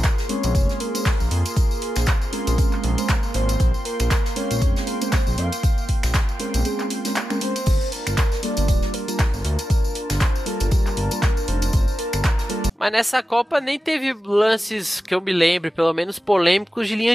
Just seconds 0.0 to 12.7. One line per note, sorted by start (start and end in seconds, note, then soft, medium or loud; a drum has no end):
0.00 7.63 A#3 medium
0.00 7.63 F4 medium
0.00 3.56 G#4 medium
0.00 0.29 A#4 loud
0.00 7.63 C6 medium
0.00 kick loud
0.00 snare loud
0.00 closed hi-hat medium
0.00 tambourine medium
0.04 clap loud
0.04 closed hi-hat medium
0.18 snare medium
0.18 tambourine soft
0.29 0.52 G#3 medium
0.29 0.52 C4 medium
0.29 0.52 C#4 medium
0.29 0.52 A#4 medium
0.29 0.82 C#5 loud
0.29 closed hi-hat medium
0.29 open hi-hat loud
0.43 0.56 A#1 medium
0.43 closed hi-hat medium
0.43 closed hi-hat soft
0.43 tambourine medium
0.54 0.67 F1 loud
0.54 0.91 G#3 medium
0.54 0.91 C4 medium
0.54 0.91 C#4 medium
0.54 0.92 G#4 medium
0.54 kick loud
0.54 closed hi-hat medium
0.54 tambourine medium
0.69 snare soft
0.69 tambourine soft
0.80 1.56 A#4 loud
0.80 closed hi-hat medium
0.80 open hi-hat loud
0.94 1.10 G#3 medium
0.94 1.10 C4 medium
0.94 1.10 C#4 medium
0.94 1.10 C5 medium
0.94 closed hi-hat medium
0.94 tambourine medium
1.05 kick loud
1.05 snare loud
1.05 clap loud
1.05 closed hi-hat medium
1.05 open hi-hat medium
1.05 tambourine medium
1.20 1.29 A#1 medium
1.20 tambourine soft
1.31 1.43 F2 medium
1.31 closed hi-hat medium
1.31 open hi-hat loud
1.45 closed hi-hat medium
1.45 tambourine medium
1.56 1.98 A#4 loud
1.56 kick loud
1.56 closed hi-hat medium
1.56 tambourine medium
1.71 tambourine soft
1.82 closed hi-hat medium
1.82 open hi-hat loud
1.96 2.05 A#1 medium
1.96 2.32 C5 loud
1.96 finger snap medium
1.96 snare medium
1.96 closed hi-hat medium
1.96 tambourine medium
2.06 kick loud
2.06 snare loud
2.06 clap loud
2.06 closed hi-hat medium
2.06 tambourine medium
2.22 tambourine soft
2.32 2.55 G#3 medium
2.32 2.55 C4 medium
2.32 2.56 C#4 medium
2.32 3.36 A#4 loud
2.32 2.56 A#4 medium
2.32 closed hi-hat medium
2.32 open hi-hat loud
2.47 2.56 A#1 medium
2.47 closed hi-hat medium
2.47 tambourine medium
2.58 2.94 G#3 medium
2.58 2.95 C4 medium
2.58 2.95 C#4 medium
2.58 2.95 G#4 medium
2.58 kick loud
2.58 closed hi-hat medium
2.58 tambourine medium
2.72 clap soft
2.72 tambourine soft
2.83 2.96 A#1 medium
2.83 closed hi-hat medium
2.83 open hi-hat loud
2.98 3.13 G#3 medium
2.98 3.13 C4 medium
2.98 3.13 C#4 medium
2.98 3.14 C5 medium
2.98 closed hi-hat medium
2.98 tambourine medium
3.08 kick loud
3.08 snare loud
3.08 clap loud
3.08 closed hi-hat medium
3.08 tambourine medium
3.23 tambourine soft
3.34 3.56 G#1 loud
3.34 3.84 C5 loud
3.34 closed hi-hat medium
3.34 open hi-hat loud
3.49 closed hi-hat medium
3.49 tambourine medium
3.60 3.72 A#1 loud
3.60 7.63 G5 medium
3.60 kick loud
3.60 closed hi-hat medium
3.60 tambourine medium
3.74 tambourine soft
3.85 4.38 A#4 loud
3.85 closed hi-hat medium
3.85 open hi-hat loud
4.00 4.09 A#1 medium
4.00 finger snap medium
4.00 closed hi-hat medium
4.00 tambourine medium
4.11 kick loud
4.11 snare loud
4.11 clap loud
4.11 closed hi-hat medium
4.11 tambourine medium
4.26 snare medium
4.26 tambourine soft
4.36 4.59 G#3 medium
4.36 4.59 C4 medium
4.36 4.59 C#4 medium
4.36 4.59 A#4 medium
4.36 4.86 C#5 loud
4.36 closed hi-hat medium
4.36 open hi-hat loud
4.51 4.63 A#1 medium
4.51 closed hi-hat medium
4.51 closed hi-hat soft
4.51 tambourine medium
4.61 4.74 F1 medium
4.61 4.98 G#3 medium
4.61 4.98 C4 medium
4.61 4.98 C#4 medium
4.61 4.98 G#4 medium
4.61 kick loud
4.61 closed hi-hat medium
4.61 tambourine medium
4.76 snare medium
4.76 tambourine soft
4.87 5.11 A#4 loud
4.87 closed hi-hat medium
4.87 open hi-hat loud
5.01 5.17 G#3 medium
5.01 5.17 C4 medium
5.01 5.17 C#4 medium
5.01 5.17 C5 medium
5.01 closed hi-hat medium
5.01 tambourine medium
5.12 5.39 C5 loud
5.12 kick loud
5.12 snare loud
5.12 clap loud
5.12 closed hi-hat medium
5.12 open hi-hat medium
5.12 tambourine medium
5.27 5.36 A#1 medium
5.27 tambourine soft
5.38 5.50 F2 medium
5.38 5.89 F5 loud
5.38 closed hi-hat medium
5.38 open hi-hat loud
5.52 closed hi-hat medium
5.52 tambourine medium
5.63 kick loud
5.63 closed hi-hat medium
5.63 tambourine medium
5.78 tambourine soft
5.88 kick medium
5.88 closed hi-hat medium
5.88 open hi-hat loud
6.03 6.12 A#1 medium
6.03 finger snap medium
6.03 snare medium
6.03 closed hi-hat medium
6.03 tambourine medium
6.14 kick loud
6.14 snare loud
6.14 clap loud
6.14 closed hi-hat loud
6.14 closed hi-hat medium
6.14 tambourine medium
6.29 tambourine soft
6.39 6.62 G#3 medium
6.39 6.62 C4 medium
6.39 6.63 C#4 medium
6.39 6.63 A#4 medium
6.39 closed hi-hat medium
6.39 open hi-hat loud
6.54 6.63 A#1 medium
6.54 closed hi-hat medium
6.54 tambourine medium
6.65 7.01 G#3 medium
6.65 7.01 C4 medium
6.65 7.02 C#4 medium
6.65 7.02 G#4 medium
6.65 closed hi-hat medium
6.65 tambourine medium
6.79 clap soft
6.79 tambourine soft
6.90 closed hi-hat medium
6.90 open hi-hat loud
7.05 7.14 G#3 medium
7.05 7.14 C4 medium
7.05 7.14 C#4 medium
7.05 7.14 A#4 medium
7.05 snare soft
7.05 closed hi-hat medium
7.05 tambourine medium
7.15 clap loud
7.15 closed hi-hat medium
7.15 tambourine medium
7.30 7.38 G#3 medium
7.30 7.39 C4 medium
7.30 7.39 C#4 medium
7.30 7.39 A#4 loud
7.30 finger snap medium
7.30 tambourine soft
7.41 7.53 G#3 medium
7.41 7.53 C4 medium
7.41 7.53 C#4 medium
7.41 7.53 A#4 loud
7.41 7.89 C5 loud
7.41 closed hi-hat medium
7.41 open hi-hat loud
7.56 closed hi-hat medium
7.56 tambourine medium
7.66 7.79 G1 loud
7.66 12.70 D4 medium
7.66 12.70 F4 medium
7.66 12.70 A#4 loud
7.66 12.70 A5 medium
7.66 kick loud
7.66 closed hi-hat medium
7.66 crash medium
7.66 tambourine medium
7.81 tambourine soft
7.92 8.39 A#4 loud
7.92 closed hi-hat medium
7.92 open hi-hat loud
8.07 8.16 G1 medium
8.07 finger snap medium
8.07 closed hi-hat medium
8.07 tambourine medium
8.17 kick loud
8.17 snare loud
8.17 clap loud
8.17 closed hi-hat loud
8.17 closed hi-hat medium
8.17 tambourine medium
8.32 snare medium
8.32 tambourine soft
8.43 8.66 G3 medium
8.43 8.66 A#3 medium
8.43 8.66 F4 medium
8.43 8.66 A4 medium
8.43 8.95 D5 loud
8.43 closed hi-hat medium
8.43 open hi-hat loud
8.57 8.70 G1 medium
8.57 closed hi-hat soft
8.57 closed hi-hat medium
8.57 tambourine medium
8.68 8.80 D1 medium
8.68 9.05 G3 medium
8.68 9.05 A#3 medium
8.68 9.05 F4 medium
8.68 9.05 G4 medium
8.68 kick loud
8.68 closed hi-hat medium
8.68 tambourine medium
8.82 snare soft
8.82 tambourine soft
8.93 9.69 A#4 loud
8.93 closed hi-hat medium
8.93 open hi-hat loud
9.08 9.23 G3 medium
9.08 9.23 A#3 medium
9.08 9.24 F4 medium
9.08 9.24 A#4 medium
9.08 closed hi-hat medium
9.08 tambourine medium
9.19 kick loud
9.19 snare loud
9.19 clap loud
9.19 closed hi-hat medium
9.19 open hi-hat medium
9.19 tambourine medium
9.33 9.43 G1 medium
9.33 tambourine soft
9.44 9.57 D2 medium
9.44 closed hi-hat medium
9.44 open hi-hat loud
9.59 closed hi-hat medium
9.59 tambourine medium
9.70 10.07 A#4 loud
9.70 kick loud
9.70 closed hi-hat medium
9.70 tambourine medium
9.84 tambourine soft
9.95 closed hi-hat medium
9.95 open hi-hat loud
10.10 10.19 G1 medium
10.10 10.48 C5 loud
10.10 finger snap medium
10.10 snare medium
10.10 closed hi-hat medium
10.10 tambourine medium
10.20 kick loud
10.20 snare loud
10.20 clap loud
10.20 closed hi-hat medium
10.20 tambourine medium
10.35 tambourine soft
10.46 10.69 G3 medium
10.46 10.69 A#3 medium
10.46 10.69 F4 medium
10.46 10.69 A4 medium
10.46 11.49 A#4 loud
10.46 closed hi-hat medium
10.46 open hi-hat loud
10.60 10.70 G1 medium
10.60 closed hi-hat medium
10.60 tambourine medium
10.71 11.08 G3 medium
10.71 11.08 A#3 medium
10.71 11.08 G4 medium
10.71 kick loud
10.71 closed hi-hat medium
10.71 tambourine medium
10.86 clap soft
10.86 tambourine soft
10.97 11.09 G1 loud
10.97 closed hi-hat medium
10.97 open hi-hat loud
11.11 11.27 G3 medium
11.11 11.27 A#3 medium
11.11 11.27 F4 medium
11.11 11.27 A#4 medium
11.11 closed hi-hat medium
11.11 tambourine medium
11.23 kick loud
11.23 snare loud
11.23 clap loud
11.23 closed hi-hat medium
11.23 tambourine medium
11.37 tambourine soft
11.48 11.70 F1 loud
11.48 11.98 C5 loud
11.48 closed hi-hat medium
11.48 open hi-hat loud
11.62 closed hi-hat medium
11.62 tambourine medium
11.73 11.86 G1 loud
11.73 kick loud
11.73 closed hi-hat medium
11.73 tambourine medium
11.88 tambourine soft
11.99 12.51 A#4 loud
11.99 closed hi-hat medium
11.99 open hi-hat loud
12.13 12.22 G1 medium
12.13 finger snap medium
12.13 closed hi-hat medium
12.13 tambourine medium
12.24 kick loud
12.24 snare loud
12.24 clap loud
12.24 closed hi-hat medium
12.24 tambourine medium
12.39 snare medium
12.39 tambourine soft
12.49 12.70 G3 medium
12.49 12.70 A#3 medium
12.49 12.70 F4 medium
12.49 12.70 A4 medium
12.49 12.70 D5 loud
12.49 closed hi-hat medium
12.49 open hi-hat loud
12.64 12.70 G1 medium
12.64 closed hi-hat soft
12.64 closed hi-hat medium
12.64 tambourine medium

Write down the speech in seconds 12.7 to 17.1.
Mas nessa Copa nem teve lances que eu me lembre, pelo menos polêmicos, de linha